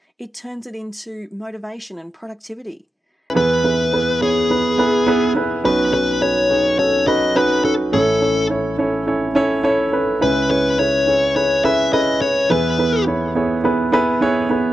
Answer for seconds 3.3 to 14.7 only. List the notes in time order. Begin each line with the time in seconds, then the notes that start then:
3.35 E2 E3 B3 E4 G#4 B4
3.64 B3 E4 G#4 B4
3.92 B3 E4 G#4 B4
4.21 B3 E4 G#4 C#5
4.50 B3 E4 G#4 B4
4.78 B3 E4 G#4 B4
5.06 B3 E4 G#4 B4
5.35 B3 E4 G#4 B4
5.64 B1 B2 C#4 D#4 F#4 B4
5.92 C#4 D#4 F#4 B4
6.21 C#4 D#4 F#4 B4 C#5
6.49 C#4 D#4 F#4 G#4
6.78 C#4 D#4 F#4 A4 C#5
7.07 C#4 D#4 F#4 B4 D#5
7.35 C#4 D#4 F#4 B4
7.64 C#4 D#4 F#4 A4 B4
7.93 A1 A2 C#4 E4 A4 C#5
8.21 C#4 E4 A4 C#5
8.50 C#4 E4 A4 C#5
8.78 C#4 E4 A4 C#5
9.07 C#4 E4 A4 C#5
9.35 C#4 E4 A4 C#5
9.63 C#4 E4 A4 C#5 E5
9.92 C#4 E4 A4 B4
10.21 C#2 C#3 C#4 E4 G#4 B4
10.49 C#4 E4 G#4 B4 C#5
10.78 C#4 E4 G#4 B4 C#5
11.07 C#4 E4 G#4 C#5
11.35 C#4 E4 G#4 B4 C#5
11.64 C#4 E4 G#4 B4 E5
11.92 C#4 E4 G#4 B4 D#5
12.21 C#4 E4 G#4 C#5
12.50 E2 E3 B3 E4 G#4 B4
12.78 B3 E4 G#4 B4
13.07 B3 E4 G#4 C#5
13.35 B3 E4 G#4 C#5
13.64 B3 E4 G#4 B4
13.92 B3 E4 G#4 B4
14.21 B3 E4 G#4 C#5
14.49 B3 E4 G#4 B4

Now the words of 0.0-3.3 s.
It turns it into motivation and productivity,